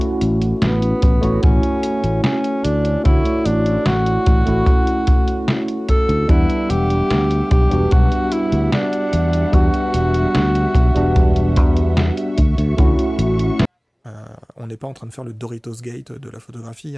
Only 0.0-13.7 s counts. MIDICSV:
0, 0, Header, 1, 6, 480
1, 0, Start_track
1, 0, Key_signature, 2, "major"
1, 0, Tempo, 810811
1, 1806, Time_signature, 4, 2, 24, 8
1, 8084, End_track
2, 0, Start_track
2, 0, Title_t, "String section"
2, 0, Program_c, 0, 48
2, 3726, Note_on_c, 0, 55, 74
2, 3727, Note_on_c, 0, 78, 63
2, 3728, Note_on_c, 0, 76, 66
2, 7303, Note_off_c, 0, 55, 0
2, 7303, Note_off_c, 0, 78, 0
2, 7327, Note_on_c, 0, 85, 72
2, 7328, Note_on_c, 0, 66, 77
2, 8084, Note_off_c, 0, 66, 0
2, 8084, Note_off_c, 0, 76, 0
2, 8084, Note_off_c, 0, 85, 0
2, 8084, End_track
3, 0, Start_track
3, 0, Title_t, "Tenor saxophone"
3, 0, Program_c, 1, 66
3, 365, Note_on_c, 1, 59, 85
3, 822, Note_off_c, 1, 59, 0
3, 850, Note_on_c, 1, 61, 90
3, 1304, Note_off_c, 1, 61, 0
3, 1326, Note_on_c, 1, 61, 90
3, 1564, Note_on_c, 1, 62, 93
3, 1572, Note_off_c, 1, 61, 0
3, 1799, Note_off_c, 1, 62, 0
3, 1803, Note_on_c, 1, 64, 96
3, 2045, Note_on_c, 1, 62, 94
3, 2054, Note_off_c, 1, 64, 0
3, 2287, Note_on_c, 1, 66, 102
3, 2296, Note_off_c, 1, 62, 0
3, 3327, Note_off_c, 1, 66, 0
3, 3486, Note_on_c, 1, 69, 106
3, 3709, Note_off_c, 1, 69, 0
3, 3728, Note_on_c, 1, 64, 104
3, 3968, Note_on_c, 1, 67, 114
3, 3977, Note_off_c, 1, 64, 0
3, 4444, Note_off_c, 1, 67, 0
3, 4448, Note_on_c, 1, 67, 101
3, 4690, Note_on_c, 1, 66, 102
3, 4699, Note_off_c, 1, 67, 0
3, 4931, Note_on_c, 1, 64, 89
3, 4939, Note_off_c, 1, 66, 0
3, 5166, Note_off_c, 1, 64, 0
3, 5170, Note_on_c, 1, 62, 99
3, 5649, Note_on_c, 1, 66, 98
3, 5658, Note_off_c, 1, 62, 0
3, 7088, Note_off_c, 1, 66, 0
3, 8045, Note_on_c, 1, 59, 81
3, 8084, Note_off_c, 1, 59, 0
3, 8084, End_track
4, 0, Start_track
4, 0, Title_t, "Tine electric piano"
4, 0, Program_c, 2, 4
4, 0, Control_c, 2, 64, 127
4, 0, Note_on_c, 2, 57, 81
4, 0, Note_on_c, 2, 61, 75
4, 0, Note_on_c, 2, 64, 74
4, 0, Note_on_c, 2, 66, 94
4, 694, Note_off_c, 2, 57, 0
4, 697, Note_off_c, 2, 61, 0
4, 700, Note_off_c, 2, 64, 0
4, 703, Note_off_c, 2, 66, 0
4, 717, Note_on_c, 2, 57, 84
4, 723, Note_on_c, 2, 73, 72
4, 729, Note_on_c, 2, 64, 73
4, 735, Note_on_c, 2, 66, 92
4, 1773, Note_off_c, 2, 57, 0
4, 1776, Note_off_c, 2, 73, 0
4, 1779, Note_off_c, 2, 64, 0
4, 1782, Note_off_c, 2, 66, 0
4, 1798, Note_on_c, 2, 57, 75
4, 1804, Note_on_c, 2, 73, 68
4, 1810, Note_on_c, 2, 64, 66
4, 1815, Note_on_c, 2, 66, 80
4, 2614, Note_off_c, 2, 57, 0
4, 2617, Note_off_c, 2, 73, 0
4, 2620, Note_off_c, 2, 64, 0
4, 2623, Note_off_c, 2, 66, 0
4, 2638, Note_on_c, 2, 57, 80
4, 2644, Note_on_c, 2, 61, 76
4, 2651, Note_on_c, 2, 64, 76
4, 2656, Note_on_c, 2, 66, 94
4, 3693, Note_off_c, 2, 57, 0
4, 3696, Note_off_c, 2, 61, 0
4, 3700, Note_off_c, 2, 64, 0
4, 3702, Note_off_c, 2, 66, 0
4, 3716, Note_on_c, 2, 55, 82
4, 3722, Note_on_c, 2, 59, 76
4, 3728, Note_on_c, 2, 62, 77
4, 3733, Note_on_c, 2, 78, 91
4, 3734, Control_c, 2, 64, 0
4, 3825, Control_c, 2, 64, 127
4, 4533, Note_off_c, 2, 55, 0
4, 4536, Note_off_c, 2, 59, 0
4, 4539, Note_off_c, 2, 62, 0
4, 4542, Note_off_c, 2, 78, 0
4, 4556, Note_on_c, 2, 55, 76
4, 4562, Note_on_c, 2, 59, 73
4, 4568, Note_on_c, 2, 62, 71
4, 4574, Note_on_c, 2, 66, 84
4, 5612, Note_off_c, 2, 55, 0
4, 5615, Note_off_c, 2, 59, 0
4, 5618, Note_off_c, 2, 62, 0
4, 5621, Note_off_c, 2, 66, 0
4, 5636, Note_on_c, 2, 55, 75
4, 5643, Note_on_c, 2, 59, 71
4, 5648, Note_on_c, 2, 62, 68
4, 5654, Note_on_c, 2, 66, 81
4, 6453, Note_off_c, 2, 55, 0
4, 6456, Note_off_c, 2, 59, 0
4, 6459, Note_off_c, 2, 62, 0
4, 6462, Note_off_c, 2, 66, 0
4, 6479, Note_on_c, 2, 55, 81
4, 6485, Note_on_c, 2, 59, 75
4, 6492, Note_on_c, 2, 62, 72
4, 6497, Note_on_c, 2, 66, 93
4, 7308, Note_off_c, 2, 55, 0
4, 7311, Note_off_c, 2, 59, 0
4, 7314, Note_off_c, 2, 62, 0
4, 7317, Note_off_c, 2, 66, 0
4, 7334, Control_c, 2, 64, 0
4, 7448, Control_c, 2, 64, 127
4, 7559, Note_on_c, 2, 57, 81
4, 7565, Note_on_c, 2, 61, 77
4, 7569, Note_on_c, 2, 64, 78
4, 7576, Note_on_c, 2, 66, 92
4, 8084, Note_off_c, 2, 57, 0
4, 8084, Note_off_c, 2, 61, 0
4, 8084, Note_off_c, 2, 64, 0
4, 8084, Note_off_c, 2, 66, 0
4, 8084, End_track
5, 0, Start_track
5, 0, Title_t, "Fingered electric bass"
5, 0, Program_c, 3, 33
5, 128, Note_on_c, 3, 33, 83
5, 307, Note_off_c, 3, 33, 0
5, 367, Note_on_c, 3, 33, 92
5, 546, Note_off_c, 3, 33, 0
5, 610, Note_on_c, 3, 33, 92
5, 698, Note_off_c, 3, 33, 0
5, 727, Note_on_c, 3, 33, 91
5, 816, Note_off_c, 3, 33, 0
5, 850, Note_on_c, 3, 33, 81
5, 939, Note_off_c, 3, 33, 0
5, 1207, Note_on_c, 3, 33, 95
5, 1296, Note_off_c, 3, 33, 0
5, 1567, Note_on_c, 3, 38, 88
5, 1747, Note_off_c, 3, 38, 0
5, 1809, Note_on_c, 3, 38, 92
5, 1898, Note_off_c, 3, 38, 0
5, 2046, Note_on_c, 3, 33, 80
5, 2226, Note_off_c, 3, 33, 0
5, 2285, Note_on_c, 3, 33, 93
5, 2465, Note_off_c, 3, 33, 0
5, 2527, Note_on_c, 3, 33, 93
5, 2617, Note_off_c, 3, 33, 0
5, 2645, Note_on_c, 3, 33, 88
5, 2735, Note_off_c, 3, 33, 0
5, 3605, Note_on_c, 3, 38, 91
5, 3695, Note_off_c, 3, 38, 0
5, 3724, Note_on_c, 3, 40, 95
5, 3815, Note_off_c, 3, 40, 0
5, 3967, Note_on_c, 3, 28, 84
5, 4147, Note_off_c, 3, 28, 0
5, 4205, Note_on_c, 3, 38, 90
5, 4385, Note_off_c, 3, 38, 0
5, 4447, Note_on_c, 3, 35, 92
5, 4537, Note_off_c, 3, 35, 0
5, 4565, Note_on_c, 3, 28, 91
5, 4655, Note_off_c, 3, 28, 0
5, 4691, Note_on_c, 3, 35, 81
5, 4779, Note_off_c, 3, 35, 0
5, 5047, Note_on_c, 3, 38, 93
5, 5136, Note_off_c, 3, 38, 0
5, 5407, Note_on_c, 3, 40, 92
5, 5586, Note_off_c, 3, 40, 0
5, 5643, Note_on_c, 3, 40, 98
5, 5735, Note_off_c, 3, 40, 0
5, 5886, Note_on_c, 3, 28, 86
5, 6066, Note_off_c, 3, 28, 0
5, 6128, Note_on_c, 3, 38, 93
5, 6307, Note_off_c, 3, 38, 0
5, 6362, Note_on_c, 3, 35, 92
5, 6454, Note_off_c, 3, 35, 0
5, 6486, Note_on_c, 3, 28, 94
5, 6852, Note_off_c, 3, 28, 0
5, 6852, Note_on_c, 3, 40, 97
5, 7161, Note_off_c, 3, 40, 0
5, 7330, Note_on_c, 3, 38, 89
5, 7418, Note_off_c, 3, 38, 0
5, 7447, Note_on_c, 3, 38, 96
5, 7536, Note_off_c, 3, 38, 0
5, 7570, Note_on_c, 3, 38, 94
5, 7658, Note_off_c, 3, 38, 0
5, 7806, Note_on_c, 3, 33, 88
5, 7986, Note_off_c, 3, 33, 0
5, 8047, Note_on_c, 3, 33, 91
5, 8084, Note_off_c, 3, 33, 0
5, 8084, End_track
6, 0, Start_track
6, 0, Title_t, "Drums"
6, 6, Note_on_c, 9, 42, 39
6, 65, Note_off_c, 9, 42, 0
6, 126, Note_on_c, 9, 42, 86
6, 185, Note_off_c, 9, 42, 0
6, 247, Note_on_c, 9, 42, 38
6, 306, Note_off_c, 9, 42, 0
6, 367, Note_on_c, 9, 38, 117
6, 367, Note_on_c, 9, 42, 65
6, 426, Note_off_c, 9, 38, 0
6, 426, Note_off_c, 9, 42, 0
6, 488, Note_on_c, 9, 42, 37
6, 548, Note_off_c, 9, 42, 0
6, 607, Note_on_c, 9, 42, 86
6, 610, Note_on_c, 9, 36, 109
6, 666, Note_off_c, 9, 42, 0
6, 669, Note_off_c, 9, 36, 0
6, 728, Note_on_c, 9, 42, 40
6, 787, Note_off_c, 9, 42, 0
6, 846, Note_on_c, 9, 42, 62
6, 851, Note_on_c, 9, 36, 127
6, 905, Note_off_c, 9, 42, 0
6, 910, Note_off_c, 9, 36, 0
6, 968, Note_on_c, 9, 42, 39
6, 1027, Note_off_c, 9, 42, 0
6, 1086, Note_on_c, 9, 42, 90
6, 1145, Note_off_c, 9, 42, 0
6, 1207, Note_on_c, 9, 42, 40
6, 1266, Note_off_c, 9, 42, 0
6, 1325, Note_on_c, 9, 38, 117
6, 1325, Note_on_c, 9, 42, 65
6, 1385, Note_off_c, 9, 38, 0
6, 1385, Note_off_c, 9, 42, 0
6, 1446, Note_on_c, 9, 42, 37
6, 1505, Note_off_c, 9, 42, 0
6, 1565, Note_on_c, 9, 42, 92
6, 1625, Note_off_c, 9, 42, 0
6, 1686, Note_on_c, 9, 42, 38
6, 1745, Note_off_c, 9, 42, 0
6, 1806, Note_on_c, 9, 42, 62
6, 1808, Note_on_c, 9, 36, 108
6, 1865, Note_off_c, 9, 42, 0
6, 1867, Note_off_c, 9, 36, 0
6, 1926, Note_on_c, 9, 42, 36
6, 1985, Note_off_c, 9, 42, 0
6, 2044, Note_on_c, 9, 42, 85
6, 2104, Note_off_c, 9, 42, 0
6, 2166, Note_on_c, 9, 42, 38
6, 2225, Note_off_c, 9, 42, 0
6, 2283, Note_on_c, 9, 38, 121
6, 2283, Note_on_c, 9, 42, 60
6, 2342, Note_off_c, 9, 38, 0
6, 2342, Note_off_c, 9, 42, 0
6, 2405, Note_on_c, 9, 42, 36
6, 2464, Note_off_c, 9, 42, 0
6, 2524, Note_on_c, 9, 42, 83
6, 2526, Note_on_c, 9, 36, 108
6, 2583, Note_off_c, 9, 42, 0
6, 2586, Note_off_c, 9, 36, 0
6, 2645, Note_on_c, 9, 42, 40
6, 2704, Note_off_c, 9, 42, 0
6, 2762, Note_on_c, 9, 36, 111
6, 2764, Note_on_c, 9, 42, 60
6, 2821, Note_off_c, 9, 36, 0
6, 2824, Note_off_c, 9, 42, 0
6, 2885, Note_on_c, 9, 42, 37
6, 2944, Note_off_c, 9, 42, 0
6, 3003, Note_on_c, 9, 42, 90
6, 3007, Note_on_c, 9, 36, 101
6, 3062, Note_off_c, 9, 42, 0
6, 3066, Note_off_c, 9, 36, 0
6, 3125, Note_on_c, 9, 42, 38
6, 3184, Note_off_c, 9, 42, 0
6, 3245, Note_on_c, 9, 38, 116
6, 3245, Note_on_c, 9, 42, 60
6, 3304, Note_off_c, 9, 38, 0
6, 3304, Note_off_c, 9, 42, 0
6, 3365, Note_on_c, 9, 42, 36
6, 3424, Note_off_c, 9, 42, 0
6, 3485, Note_on_c, 9, 42, 86
6, 3486, Note_on_c, 9, 36, 60
6, 3544, Note_off_c, 9, 42, 0
6, 3546, Note_off_c, 9, 36, 0
6, 3607, Note_on_c, 9, 42, 37
6, 3666, Note_off_c, 9, 42, 0
6, 3724, Note_on_c, 9, 42, 59
6, 3725, Note_on_c, 9, 36, 109
6, 3784, Note_off_c, 9, 36, 0
6, 3784, Note_off_c, 9, 42, 0
6, 3846, Note_on_c, 9, 42, 36
6, 3905, Note_off_c, 9, 42, 0
6, 3966, Note_on_c, 9, 42, 84
6, 4025, Note_off_c, 9, 42, 0
6, 4086, Note_on_c, 9, 42, 37
6, 4146, Note_off_c, 9, 42, 0
6, 4205, Note_on_c, 9, 38, 113
6, 4205, Note_on_c, 9, 42, 62
6, 4265, Note_off_c, 9, 38, 0
6, 4265, Note_off_c, 9, 42, 0
6, 4325, Note_on_c, 9, 42, 36
6, 4384, Note_off_c, 9, 42, 0
6, 4445, Note_on_c, 9, 42, 78
6, 4447, Note_on_c, 9, 36, 102
6, 4504, Note_off_c, 9, 42, 0
6, 4506, Note_off_c, 9, 36, 0
6, 4566, Note_on_c, 9, 42, 36
6, 4625, Note_off_c, 9, 42, 0
6, 4684, Note_on_c, 9, 42, 59
6, 4690, Note_on_c, 9, 36, 118
6, 4743, Note_off_c, 9, 42, 0
6, 4750, Note_off_c, 9, 36, 0
6, 4806, Note_on_c, 9, 42, 37
6, 4865, Note_off_c, 9, 42, 0
6, 4925, Note_on_c, 9, 42, 88
6, 4984, Note_off_c, 9, 42, 0
6, 5046, Note_on_c, 9, 42, 37
6, 5106, Note_off_c, 9, 42, 0
6, 5165, Note_on_c, 9, 38, 113
6, 5165, Note_on_c, 9, 42, 58
6, 5224, Note_off_c, 9, 38, 0
6, 5224, Note_off_c, 9, 42, 0
6, 5286, Note_on_c, 9, 42, 37
6, 5345, Note_off_c, 9, 42, 0
6, 5405, Note_on_c, 9, 42, 84
6, 5464, Note_off_c, 9, 42, 0
6, 5525, Note_on_c, 9, 42, 35
6, 5584, Note_off_c, 9, 42, 0
6, 5643, Note_on_c, 9, 36, 94
6, 5645, Note_on_c, 9, 42, 60
6, 5702, Note_off_c, 9, 36, 0
6, 5704, Note_off_c, 9, 42, 0
6, 5765, Note_on_c, 9, 42, 35
6, 5825, Note_off_c, 9, 42, 0
6, 5884, Note_on_c, 9, 42, 82
6, 5944, Note_off_c, 9, 42, 0
6, 6005, Note_on_c, 9, 42, 36
6, 6064, Note_off_c, 9, 42, 0
6, 6125, Note_on_c, 9, 38, 113
6, 6125, Note_on_c, 9, 42, 62
6, 6184, Note_off_c, 9, 38, 0
6, 6184, Note_off_c, 9, 42, 0
6, 6246, Note_on_c, 9, 42, 37
6, 6306, Note_off_c, 9, 42, 0
6, 6361, Note_on_c, 9, 36, 92
6, 6366, Note_on_c, 9, 42, 79
6, 6421, Note_off_c, 9, 36, 0
6, 6425, Note_off_c, 9, 42, 0
6, 6487, Note_on_c, 9, 42, 36
6, 6546, Note_off_c, 9, 42, 0
6, 6607, Note_on_c, 9, 36, 112
6, 6607, Note_on_c, 9, 42, 59
6, 6666, Note_off_c, 9, 36, 0
6, 6666, Note_off_c, 9, 42, 0
6, 6726, Note_on_c, 9, 42, 37
6, 6785, Note_off_c, 9, 42, 0
6, 6846, Note_on_c, 9, 42, 86
6, 6851, Note_on_c, 9, 36, 96
6, 6905, Note_off_c, 9, 42, 0
6, 6910, Note_off_c, 9, 36, 0
6, 6966, Note_on_c, 9, 42, 36
6, 7025, Note_off_c, 9, 42, 0
6, 7086, Note_on_c, 9, 38, 110
6, 7086, Note_on_c, 9, 42, 61
6, 7145, Note_off_c, 9, 38, 0
6, 7145, Note_off_c, 9, 42, 0
6, 7207, Note_on_c, 9, 42, 37
6, 7266, Note_off_c, 9, 42, 0
6, 7327, Note_on_c, 9, 42, 82
6, 7330, Note_on_c, 9, 36, 60
6, 7386, Note_off_c, 9, 42, 0
6, 7389, Note_off_c, 9, 36, 0
6, 7448, Note_on_c, 9, 42, 35
6, 7508, Note_off_c, 9, 42, 0
6, 7567, Note_on_c, 9, 42, 62
6, 7569, Note_on_c, 9, 36, 106
6, 7627, Note_off_c, 9, 42, 0
6, 7628, Note_off_c, 9, 36, 0
6, 7689, Note_on_c, 9, 42, 36
6, 7749, Note_off_c, 9, 42, 0
6, 7808, Note_on_c, 9, 42, 86
6, 7867, Note_off_c, 9, 42, 0
6, 7929, Note_on_c, 9, 42, 39
6, 7988, Note_off_c, 9, 42, 0
6, 8048, Note_on_c, 9, 38, 114
6, 8048, Note_on_c, 9, 42, 62
6, 8084, Note_off_c, 9, 38, 0
6, 8084, Note_off_c, 9, 42, 0
6, 8084, End_track
0, 0, End_of_file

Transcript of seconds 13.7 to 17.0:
on n'est pas en train de faire le Doritos Gate de la photographie.